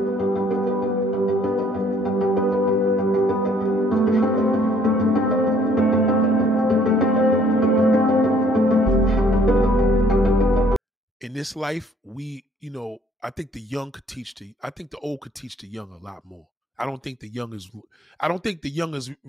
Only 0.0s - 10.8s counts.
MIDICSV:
0, 0, Header, 1, 3, 480
1, 0, Start_track
1, 0, Key_signature, 0, "minor"
1, 0, Tempo, 618557
1, 1117, Time_signature, 4, 2, 24, 8
1, 8352, End_track
2, 0, Start_track
2, 0, Title_t, "Felt piano"
2, 0, Program_c, 0, 0
2, 0, Control_c, 0, 64, 127
2, 0, Note_on_c, 0, 55, 68
2, 0, Note_on_c, 0, 59, 86
2, 0, Note_on_c, 0, 71, 61
2, 151, Note_off_c, 0, 55, 0
2, 151, Note_on_c, 0, 55, 84
2, 263, Note_off_c, 0, 55, 0
2, 275, Note_on_c, 0, 55, 94
2, 390, Note_off_c, 0, 55, 0
2, 393, Note_off_c, 0, 59, 0
2, 393, Note_on_c, 0, 59, 77
2, 463, Note_off_c, 0, 59, 0
2, 517, Note_off_c, 0, 71, 0
2, 517, Note_on_c, 0, 71, 64
2, 631, Note_off_c, 0, 71, 0
2, 636, Note_on_c, 0, 55, 74
2, 751, Note_off_c, 0, 55, 0
2, 876, Note_on_c, 0, 55, 85
2, 982, Note_off_c, 0, 55, 0
2, 994, Note_on_c, 0, 55, 84
2, 1110, Note_off_c, 0, 55, 0
2, 1115, Note_on_c, 0, 59, 86
2, 1185, Note_off_c, 0, 59, 0
2, 1231, Note_on_c, 0, 71, 65
2, 1348, Note_off_c, 0, 71, 0
2, 1352, Note_on_c, 0, 55, 66
2, 1469, Note_off_c, 0, 55, 0
2, 1592, Note_on_c, 0, 55, 97
2, 1701, Note_off_c, 0, 55, 0
2, 1713, Note_on_c, 0, 55, 95
2, 1829, Note_off_c, 0, 55, 0
2, 1837, Note_on_c, 0, 59, 97
2, 1905, Note_off_c, 0, 59, 0
2, 1955, Note_on_c, 0, 71, 69
2, 2070, Note_off_c, 0, 71, 0
2, 2076, Note_on_c, 0, 55, 77
2, 2191, Note_off_c, 0, 55, 0
2, 2316, Note_on_c, 0, 55, 81
2, 2425, Note_off_c, 0, 55, 0
2, 2437, Note_on_c, 0, 55, 91
2, 2551, Note_off_c, 0, 55, 0
2, 2554, Note_on_c, 0, 59, 97
2, 2624, Note_off_c, 0, 59, 0
2, 2677, Note_on_c, 0, 71, 74
2, 2791, Note_off_c, 0, 71, 0
2, 2798, Note_on_c, 0, 55, 67
2, 2912, Note_off_c, 0, 55, 0
2, 3036, Note_on_c, 0, 57, 97
2, 3047, Control_c, 0, 64, 0
2, 3146, Note_off_c, 0, 57, 0
2, 3158, Note_on_c, 0, 57, 96
2, 3182, Control_c, 0, 64, 127
2, 3272, Note_off_c, 0, 57, 0
2, 3278, Note_on_c, 0, 60, 90
2, 3346, Note_off_c, 0, 60, 0
2, 3395, Note_on_c, 0, 72, 69
2, 3510, Note_off_c, 0, 72, 0
2, 3518, Note_on_c, 0, 57, 80
2, 3632, Note_off_c, 0, 57, 0
2, 3758, Note_on_c, 0, 57, 94
2, 3865, Note_off_c, 0, 57, 0
2, 3877, Note_on_c, 0, 57, 96
2, 3991, Note_off_c, 0, 57, 0
2, 3999, Note_on_c, 0, 60, 94
2, 4066, Note_off_c, 0, 60, 0
2, 4121, Note_on_c, 0, 72, 74
2, 4233, Note_off_c, 0, 72, 0
2, 4241, Note_on_c, 0, 57, 68
2, 4353, Note_off_c, 0, 57, 0
2, 4478, Note_on_c, 0, 57, 99
2, 4586, Note_off_c, 0, 57, 0
2, 4597, Note_on_c, 0, 57, 105
2, 4711, Note_off_c, 0, 57, 0
2, 4718, Note_on_c, 0, 60, 91
2, 4786, Note_off_c, 0, 60, 0
2, 4839, Note_on_c, 0, 72, 72
2, 4952, Note_off_c, 0, 72, 0
2, 4961, Note_on_c, 0, 57, 82
2, 5073, Note_off_c, 0, 57, 0
2, 5198, Note_on_c, 0, 57, 95
2, 5309, Note_off_c, 0, 57, 0
2, 5321, Note_on_c, 0, 57, 99
2, 5433, Note_off_c, 0, 57, 0
2, 5439, Note_on_c, 0, 60, 104
2, 5506, Note_off_c, 0, 60, 0
2, 5556, Note_on_c, 0, 72, 77
2, 5671, Note_off_c, 0, 72, 0
2, 5677, Note_on_c, 0, 57, 76
2, 5791, Note_off_c, 0, 57, 0
2, 5914, Note_on_c, 0, 57, 101
2, 6020, Note_off_c, 0, 57, 0
2, 6032, Note_on_c, 0, 57, 95
2, 6149, Note_off_c, 0, 57, 0
2, 6154, Note_on_c, 0, 60, 96
2, 6224, Note_off_c, 0, 60, 0
2, 6274, Note_on_c, 0, 72, 74
2, 6390, Note_off_c, 0, 72, 0
2, 6393, Note_on_c, 0, 57, 80
2, 6509, Note_off_c, 0, 57, 0
2, 6634, Note_on_c, 0, 57, 97
2, 6744, Note_off_c, 0, 57, 0
2, 6756, Note_on_c, 0, 57, 101
2, 6871, Note_off_c, 0, 57, 0
2, 6876, Note_on_c, 0, 55, 78
2, 6887, Control_c, 0, 64, 0
2, 6991, Note_off_c, 0, 55, 0
2, 7017, Control_c, 0, 64, 127
2, 7116, Note_on_c, 0, 55, 97
2, 7224, Note_off_c, 0, 55, 0
2, 7236, Note_on_c, 0, 55, 99
2, 7351, Note_off_c, 0, 55, 0
2, 7355, Note_on_c, 0, 59, 104
2, 7424, Note_off_c, 0, 59, 0
2, 7475, Note_on_c, 0, 71, 71
2, 7590, Note_off_c, 0, 71, 0
2, 7595, Note_on_c, 0, 55, 77
2, 7710, Note_off_c, 0, 55, 0
2, 7835, Note_on_c, 0, 55, 104
2, 7942, Note_off_c, 0, 55, 0
2, 7953, Note_on_c, 0, 55, 105
2, 8069, Note_off_c, 0, 55, 0
2, 8073, Note_on_c, 0, 59, 90
2, 8143, Note_off_c, 0, 59, 0
2, 8195, Note_on_c, 0, 71, 73
2, 8310, Note_off_c, 0, 71, 0
2, 8314, Note_on_c, 0, 55, 90
2, 8352, Note_off_c, 0, 55, 0
2, 8352, End_track
3, 0, Start_track
3, 0, Title_t, "Sub bass"
3, 0, Program_c, 1, 38
3, 6875, Note_on_c, 1, 28, 86
3, 8352, Note_off_c, 1, 28, 0
3, 8352, End_track
0, 0, End_of_file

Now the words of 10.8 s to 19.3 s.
in this life, we, you know, I think the young could teach the I think the old could teach the young a lot more. I don't think the young is I don't think the young is